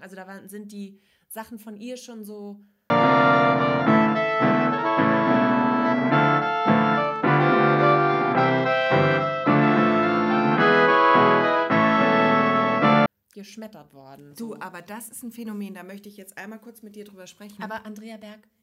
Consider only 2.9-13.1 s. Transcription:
Already playing: bandoneon D5 F5
2.90 bandoneon A#4
3.01 double bass F1, grand piano F1 F2 D3 F3 A#3 F4
3.59 bandoneon D5
3.78 bandoneon F5
3.84 double bass A1, grand piano A1 A2 D3 E3 A3 E4, bandoneon A4 E5
4.07 bandoneon F5
4.14 bandoneon A4 E5
4.40 double bass E1, grand piano E1 E2 D3 E3 A3 E4
4.72 bandoneon C#5
4.77 bandoneon A#4
4.83 bandoneon E4 A4 C#5
4.97 double bass A1, grand piano A1 A2 C#3 E3 A3 E4
5.25 double bass E1, grand piano E1 E2 C#3 E3 A3
5.29 grand piano E4
5.82 double bass C2, bandoneon E5
5.90 grand piano B1
5.98 grand piano C2
6.04 grand piano C#2
6.11 double bass D2, grand piano D2 D3 F3 A3 E4, bandoneon A4 F5
6.41 bandoneon A4 F5
6.66 double bass A1, grand piano A1 A2 D3 F3 A3 E4
6.97 bandoneon D5
7.23 double bass D2, grand piano D2 D3 G3 B3 F4, bandoneon F4 G4 B4
7.39 bandoneon F4 G4 C5
7.50 double bass D2, grand piano D2 D3 G3 B3 F4
7.81 bandoneon D5
8.08 double bass A#1, bandoneon F5
8.13 grand piano A1
8.20 grand piano A#1
8.28 grand piano B1
8.34 grand piano C2 C3 E3 G3 C4 G4, double bass C2, bandoneon C5 E5 G5
8.65 bandoneon C5 E5 G5
8.91 double bass G1, grand piano G1 G2 E3 G3 C4 G4
9.20 bandoneon E5
9.45 double bass D2, grand piano D2 D3 F3 A3 D4 A4, bandoneon F4 A4 D5 E5
9.61 bandoneon A4 E5
9.74 double bass A1, grand piano A1 A2 F3 A3 D4
9.78 grand piano A4
10.02 bandoneon F5
10.30 double bass D2, bandoneon G5
10.37 grand piano C#2
10.44 grand piano D2
10.51 grand piano D#2
10.57 double bass E2, grand piano E2 E3 G#3 B3 G#4, bandoneon G#4 B4 E5
10.87 bandoneon E4 G#4 C#5
11.14 double bass B1, grand piano B1 B2 E3 G#3 B3 G#4
11.43 bandoneon D#5
11.70 grand piano A1 A2 E3 A3 C#4 A4, double bass A1, bandoneon A4 C#5 E5
11.97 double bass E1, grand piano E1 E2 E3 A3 C#4
12.01 grand piano A4
12.54 bandoneon E5
12.82 grand piano D2 D3 F3 A3 D4 A4, double bass D2, bandoneon A4 D5 F5

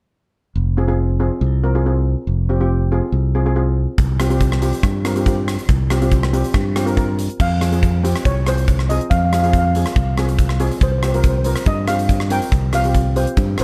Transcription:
0.55 fingered electric bass F1
0.77 steel pan C4 F4 G#4
0.88 steel pan C4 F4 G#4
1.20 steel pan C4 F4 G#4
1.41 fingered electric bass C2
1.64 steel pan C4 F4 A#4
1.75 steel pan C4 F4 G#4
1.86 steel pan C4 F4 G#4
2.27 fingered electric bass F1
2.49 steel pan C4 F4 G4
2.60 steel pan C4 F4 G4
2.92 steel pan C4 F4 G#4
3.12 fingered electric bass C2
3.35 steel pan C4 F4 G#4
3.46 steel pan C4 F4 G#4
3.56 steel pan C4 F4 G#4
3.98 fingered electric bass C2, kick, closed hi-hat
4.20 steel pan C4 F4 G4, cross-stick, closed hi-hat
4.30 steel pan C4 F4 G4, closed hi-hat
4.40 kick, closed hi-hat
4.52 cross-stick
4.62 steel pan C4 F4 G4, closed hi-hat
4.73 closed hi-hat
4.83 fingered electric bass G2, kick, cross-stick, closed hi-hat
5.05 steel pan C4 F4 A#4, cross-stick, closed hi-hat
5.16 steel pan C4 F4 G4, closed hi-hat
5.26 steel pan C4 F4 G4, kick, closed hi-hat
5.48 cross-stick, closed hi-hat
5.59 closed hi-hat
5.69 fingered electric bass C2, kick, closed hi-hat
5.90 steel pan C4 F4 G4, cross-stick, closed hi-hat
6.01 steel pan C4 F4 G4, closed hi-hat
6.12 kick, closed hi-hat
6.23 cross-stick
6.33 steel pan C4 F4 G4, closed hi-hat
6.44 closed hi-hat
6.54 fingered electric bass G2, kick, cross-stick, closed hi-hat
6.76 steel pan C4 F4 G4, cross-stick, closed hi-hat
6.86 steel pan C4 F4 A#4, closed hi-hat
6.97 steel pan C4 F4 A#4, kick, closed hi-hat
7.19 closed hi-hat
7.30 closed hi-hat
7.40 fingered electric bass F2, steel pan F5, kick, crash
7.61 steel pan C4 F4 G#4, cross-stick, closed hi-hat
7.72 steel pan C4 F4 G#4, closed hi-hat
7.83 kick, closed hi-hat
8.03 steel pan C4 F4 G4, closed hi-hat
8.16 cross-stick, closed hi-hat
8.25 fingered electric bass C2, steel pan C#5, kick, closed hi-hat
8.46 steel pan C4 F4 G#4 C5, cross-stick, closed hi-hat
8.58 closed hi-hat
8.68 kick, closed hi-hat
8.79 cross-stick
8.89 steel pan C4 F4 G#4 D#5, closed hi-hat
9.01 closed hi-hat
9.10 fingered electric bass F2, steel pan F5, kick, closed hi-hat
9.18 steel pan F5
9.25 steel pan F5
9.33 steel pan C4 F4 G#4 F5, cross-stick, closed hi-hat
9.42 steel pan C4 F4 G#4 F5, closed hi-hat
9.50 steel pan F5, kick, closed hi-hat
9.58 steel pan F5
9.65 steel pan F5
9.75 steel pan C4 F4 G#4, closed hi-hat
9.86 cross-stick, closed hi-hat
9.96 fingered electric bass C2, kick, closed hi-hat
10.18 steel pan C4 F4 G#4, cross-stick, closed hi-hat
10.29 closed hi-hat
10.39 kick, closed hi-hat
10.49 cross-stick
10.60 steel pan C4 F4 G#4, closed hi-hat
10.71 closed hi-hat
10.81 fingered electric bass C2, steel pan C5, kick, closed hi-hat
10.92 steel pan C5
10.98 steel pan C5
11.03 steel pan C4 F4 G4, cross-stick, closed hi-hat
11.08 steel pan C5
11.14 steel pan C4 F4 A#4 C5, closed hi-hat
11.23 kick, closed hi-hat
11.29 steel pan C5
11.38 steel pan C5
11.44 steel pan C4 F4 A#4 C5, closed hi-hat
11.50 steel pan C5
11.56 cross-stick, closed hi-hat
11.66 fingered electric bass G2, steel pan D#5, kick, closed hi-hat
11.88 steel pan C4 F4 G4 F5, cross-stick, closed hi-hat
11.99 closed hi-hat
12.09 kick, closed hi-hat
12.20 cross-stick
12.30 steel pan C4 F4 A#4 G5, closed hi-hat
12.42 closed hi-hat
12.52 fingered electric bass C2, kick, closed hi-hat
12.73 steel pan C4 F4 G4 F5, cross-stick, closed hi-hat
12.84 steel pan C4 F4 G4, closed hi-hat
12.94 kick, closed hi-hat
13.16 steel pan C4 F4 G4 C5, closed hi-hat
13.27 closed hi-hat
13.37 fingered electric bass G2, kick, closed hi-hat
13.58 fingered electric bass A#1, steel pan C4 F4 A#4 C5, cross-stick, closed hi-hat

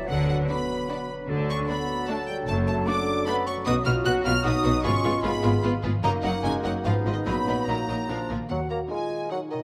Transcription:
Already playing: bassoon F#3, harp F#3 B3 B4 D5 B5 D6
0.07 double bass section D2, cello section D3, harp D3, french horn section F#3, clarinet B4, flute F#5, violin section F#5
0.19 harp B3
0.27 french horn section F#3, harp F#4, violin section F#5, flute F#5
0.39 harp D5
0.47 french horn section B3, viola section B3 D4, violin section F#4 D5 B5, harp B4
0.51 flute B5
0.60 harp F#5
0.70 harp D6
0.89 viola section B3 D4, violin section F#4 D5, harp D5
1.00 harp F#4
1.10 harp B3
1.20 harp D4
1.28 double bass section D2, cello section D3, harp D3, bassoon F#3, clarinet A4
1.40 harp A3
1.48 french horn section C#4, harp F#4, violin section C#6, flute C#6
1.60 harp D5
1.68 viola section A3 D4, french horn section B3, violin section F#4 D5 B5, flute B5
1.80 harp F#5
1.90 harp D6
1.99 harp F#5
2.08 french horn section A3, viola section A3 D4, violin section F#4 D5 A5, harp D5, flute A5
2.19 harp F#4
2.28 french horn section G3, harp A3, flute G5, violin section G5
2.39 harp D4
2.47 double bass section F#1, cello section F#2, harp F#2, french horn section A3, violin section A5, flute A5
2.58 harp A3
2.67 french horn section A3, harp F#4, violin section A5, flute A5
2.78 harp D5
2.86 viola section A3 D4, french horn section D4, violin section F#4 D5 D6, harp A4, flute D6
2.97 harp F#5
3.07 harp D6
3.17 harp F#5
3.26 viola section A3 D4, french horn section B3, violin section F#4 D5 B5, harp D5, flute B5
3.37 harp F#4
3.46 harp A3, french horn section C#4, flute C#6, violin section C#6
3.57 harp F#3
3.65 double bass section B1, harp B2, cello section B2, bassoon F#3, viola section B3 F#4, french horn section D#4, violin section F#4 B4 D#6, clarinet F#4, flute D#6
3.77 harp F#3
3.85 double bass section B1, cello section B2, viola section B3 F#4, french horn section F4, violin section F#4 B4 F6, harp F#4, flute F6
4.04 double bass section B1, cello section B2, viola section B3 F#4, french horn section F#4, violin section F#4 B4 F#6, harp F#4, flute F#6
4.16 harp F#5
4.24 double bass section B1, cello section B2, viola section B3 F#4, french horn section F4, violin section F#4 B4 F6, harp B5, flute F6
4.44 double bass section B1, cello section B2, viola section B3 F#4, french horn section D#4, violin section F#4 B4 D#6, harp B4, flute D#6
4.55 harp F#4
4.63 double bass section B1, cello section B2, harp F#3, viola section B3 F#4, violin section F#4 B4
4.75 harp B3
4.84 double bass section G#1, harp G#2, cello section G#2, bassoon G#3, viola section B3 F4, french horn section C#4, clarinet F4, violin section G#4 B4 C#6, flute C#6
4.94 harp G#3
5.04 double bass section G#1, cello section G#2, viola section B3 F4, harp F4, violin section G#4 B4
5.15 harp B4
5.23 double bass section G#1, cello section G#2, french horn section B3, viola section B3 F4, violin section G#4 B4 B5, harp G#4, flute B5
5.34 harp F5
5.43 double bass section G#1, cello section G#2, viola section B3 F4, violin section G#4 B4, harp B5
5.55 harp F5
5.63 double bass section G#1, cello section G#2, viola section B3 F4, violin section G#4 B4, harp B4
5.75 harp F4
5.83 double bass section G#1, cello section G#2, harp G#3, viola section B3 F4, violin section G#4 B4
5.95 harp F3
6.03 double bass section F#1, cello section F#2, harp F#2, viola section F#3 D#4, bassoon A#3, french horn section A#3, clarinet D#4, violin section A#4 D#5 A#5, flute A#5
6.14 harp A#3
6.22 double bass section F#1, cello section F#2, french horn section F#3, viola section F#3 D#4, harp F#4, violin section A#4 D#5 F#5, flute F#5
6.35 harp D#5
6.42 double bass section F#1, cello section F#2, viola section F#3 D#4, french horn section G#3, violin section A#4 D#5 G#5, harp A#4, flute G#5
6.55 harp F#5
6.64 double bass section F#1, cello section F#2, french horn section F#3, viola section F#3 D#4, violin section A#4 D#5 F#5, flute F#5, harp D#6
6.74 harp F#5
6.85 double bass section G#1, cello section G#2, harp G#2, french horn section F3, viola section F3 F4, bassoon B3, violin section B4 D#5 F5, flute F5
6.96 harp B3
7.05 double bass section G#1, cello section G#2, viola section F3 F4, harp F4, violin section B4 D#5
7.12 french horn section D#3, flute D#5, violin section D#5
7.16 harp D#5
7.26 double bass section A#1, cello section A#2, harp A#2, bassoon F#3, viola section F#3 D#4, french horn section B3, violin section A#4 D#5 B5, flute B5
7.37 harp A#3
7.47 double bass section A#1, cello section A#2, viola section F#3 D#4, harp F#4, violin section A#4 D#5
7.68 double bass section A#1, cello section A#2, viola section F#3 D#4, french horn section A#3, harp A#4, violin section A#4 D#5 A#5, flute A#5
7.78 harp F#5
7.89 double bass section A#1, cello section A#2, viola section F#3 D#4, violin section A#4 D#5, harp D#6
8.00 harp F#5
8.09 double bass section A#1, harp A#2, cello section A#2, viola section F3 F4, bassoon F3, clarinet D4, violin section A#4 D5
8.20 harp A#3
8.29 double bass section A#1, cello section A#2, viola section F3 F4, harp F4, violin section A#4 D5
8.33 harp D#3
8.38 harp A#3 D5
8.42 harp D#4
8.47 cello section D#2, french horn section F#4, harp D#5, violin section F#5
8.51 double bass section D#2, bassoon F#3, flute F#5
8.70 bassoon A#3, violin section A#5, flute A#5
8.90 bassoon G#3, viola section D#4 A#4, french horn section F4, violin section A#4 G#5, flute G#5
9.31 bassoon F#3, french horn section D#4, viola section D#4 A#4, violin section A#4 F#5, flute F#5
9.51 harp B2, bassoon D#3, violin section D#5, flute D#5
9.58 harp B3

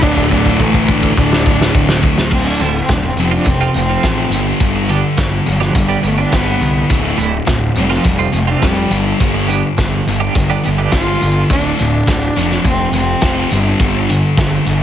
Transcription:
0.02 picked electric bass D1, distorted electric guitar D2 A2 D3, cello D4, kick
0.17 kick
0.31 picked electric bass D1, cello D4, kick
0.45 kick
0.59 picked electric bass A1, cello A3, kick
0.74 kick
0.89 cello D4, kick
1.03 kick
1.17 picked electric bass D1, cello D4, kick
1.33 snare
1.46 kick
1.61 snare
1.74 picked electric bass D1, kick
1.89 snare
2.03 picked electric bass D1, kick
2.18 snare
2.31 picked electric bass D1, distorted electric guitar D2 A2 D3, cello C4, kick, crash
2.46 cello D4, muted clean electric guitar stroke
2.59 picked electric bass D1, distorted electric guitar D2 A2, clean electric guitar A2 D3 A3 E4, cello C4, closed hi-hat
2.78 cello C4
2.89 picked electric bass E1, distorted electric guitar D2 A2, muted clean electric guitar stroke, kick, snare, closed hi-hat
2.93 cello D4
3.07 cello C4
3.15 picked electric bass F1, closed hi-hat
3.19 distorted electric guitar F2 C3 F3, cello C4
3.31 clean electric guitar F3 A3 C4 F4, cello D4
3.45 picked electric bass F1, distorted electric guitar F2 C3, cello C4, muted clean electric guitar stroke, kick, closed hi-hat
3.61 clean electric guitar F3 A3 C4 F4
3.74 picked electric bass F1, distorted electric guitar F2 C3, cello C4, closed hi-hat
3.89 clean electric guitar F3 A3 C4 F4
4.03 picked electric bass A1, distorted electric guitar F2 C3 F3, kick, snare, closed hi-hat
4.19 muted clean electric guitar stroke
4.30 picked electric bass G1, closed hi-hat
4.34 distorted electric guitar G2 D3 G3
4.60 picked electric bass G1, distorted electric guitar G2 D3 G3, kick, closed hi-hat
4.76 muted clean electric guitar stroke
4.89 distorted electric guitar G2 D3, clean electric guitar G3 B3 D4 G4, closed hi-hat
5.17 picked electric bass G1, distorted electric guitar G2 D3, muted clean electric guitar stroke, kick, snare, closed hi-hat
5.46 picked electric bass G1, distorted electric guitar G2 D3, cello G3, closed hi-hat
5.60 cello F3, clean electric guitar G3 B3 D4 G4, snare
5.74 picked electric bass G1, distorted electric guitar G2 D3, cello G3, muted clean electric guitar stroke, kick, closed hi-hat
5.89 clean electric guitar G3 B3 D4 G4
6.03 picked electric bass G1, distorted electric guitar G2 D3, closed hi-hat
6.07 cello A3
6.18 clean electric guitar G3 B3 D4 G4, cello D4
6.31 picked electric bass G1, distorted electric guitar G2 D3 G3, kick, snare, closed hi-hat
6.36 cello B3
6.46 muted clean electric guitar stroke
6.61 picked electric bass C2, distorted electric guitar G2 D3, closed hi-hat
6.90 picked electric bass D1, distorted electric guitar D2 A2 D3, kick, closed hi-hat
7.03 muted clean electric guitar stroke
7.17 picked electric bass D1, distorted electric guitar D2 A2, clean electric guitar A2 D3 A3 E4, closed hi-hat
7.46 picked electric bass D1, distorted electric guitar D2 A2, muted clean electric guitar stroke, kick, snare, closed hi-hat
7.75 picked electric bass F1, distorted electric guitar F2 C3 F3, cello G3, closed hi-hat
7.90 clean electric guitar F3 A3 C4 F4, cello F3, snare
8.04 picked electric bass F1, distorted electric guitar F2 C3, muted clean electric guitar stroke, kick, closed hi-hat
8.08 cello G3
8.19 clean electric guitar F3 A3 C4 F4
8.32 picked electric bass F1, distorted electric guitar F2 C3, cello A3, closed hi-hat
8.47 clean electric guitar F3 A3 C4 F4, cello D4
8.62 picked electric bass F1, distorted electric guitar F2 C3 F3, cello G3, kick, snare, closed hi-hat
8.76 muted clean electric guitar stroke
8.91 picked electric bass G1, distorted electric guitar G2 D3 G3, closed hi-hat
9.20 picked electric bass G1, distorted electric guitar G2 D3 G3, kick, closed hi-hat
9.34 muted clean electric guitar stroke
9.48 distorted electric guitar G2 D3, clean electric guitar G3 B3 D4 G4, closed hi-hat
9.77 picked electric bass G1, distorted electric guitar G2 D3, muted clean electric guitar stroke, kick, snare, closed hi-hat
10.07 picked electric bass G1, distorted electric guitar G2 D3, closed hi-hat
10.20 clean electric guitar G3 B3 D4 G4
10.35 picked electric bass G1, distorted electric guitar G2 D3, muted clean electric guitar stroke, kick, closed hi-hat
10.50 clean electric guitar G3 B3 D4 G4
10.63 picked electric bass G1, distorted electric guitar G2 D3, closed hi-hat
10.78 clean electric guitar G3 B3 D4 G4
10.91 picked electric bass G1, distorted electric guitar G2 D3 G3, cello F4, kick, snare, closed hi-hat
11.07 muted clean electric guitar stroke
11.21 picked electric bass G1, distorted electric guitar G2 D3, closed hi-hat
11.50 picked electric bass D1, distorted electric guitar D2 A2 D3, cello D4, kick, closed hi-hat
11.78 picked electric bass D1, distorted electric guitar D2 A2, cello D4, closed hi-hat
12.07 picked electric bass D1, distorted electric guitar D2 A2, kick, snare, closed hi-hat
12.36 picked electric bass F1, distorted electric guitar F2 C3 F3, closed hi-hat
12.51 snare
12.64 picked electric bass F1, distorted electric guitar F2 C3, cello C4, kick, closed hi-hat
12.92 picked electric bass F1, distorted electric guitar F2, closed hi-hat
12.96 distorted electric guitar C3, cello C4
13.21 picked electric bass F1, distorted electric guitar F2 C3 F3, kick, snare, closed hi-hat
13.51 picked electric bass G1, distorted electric guitar G2 D3 G3, closed hi-hat
13.80 picked electric bass G1, distorted electric guitar G2 D3 G3, kick, closed hi-hat
14.09 distorted electric guitar G2 D3, closed hi-hat
14.37 picked electric bass G1, distorted electric guitar G2 D3, kick, snare, closed hi-hat
14.65 picked electric bass G1, distorted electric guitar G2 D3, closed hi-hat

